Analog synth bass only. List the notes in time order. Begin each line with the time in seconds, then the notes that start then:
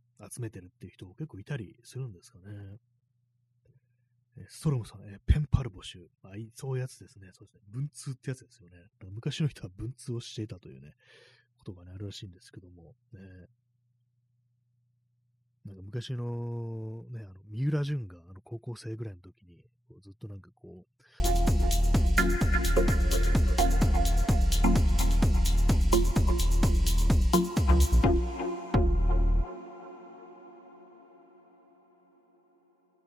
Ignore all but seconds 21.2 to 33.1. Already playing: D#1
22.41 D#1
22.65 D#1
23.58 D#1
24.29 D#1
26.16 D#1
26.40 D#1
27.69 C#2
27.92 A#1
28.04 D#1
28.74 D#1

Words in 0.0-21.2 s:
集めてるっていう人結構いたりするんですかね。ストロムさん、えペンパル募集。あそういうやつですね。そうですね。文通ってやつですよね。昔の人は文通をしていたというね、ことがね、あるらしいんですけども、ね、なんか昔の、ね、あの、三浦淳が、あの、高校生ぐらいの時に、ずっとなんかこう、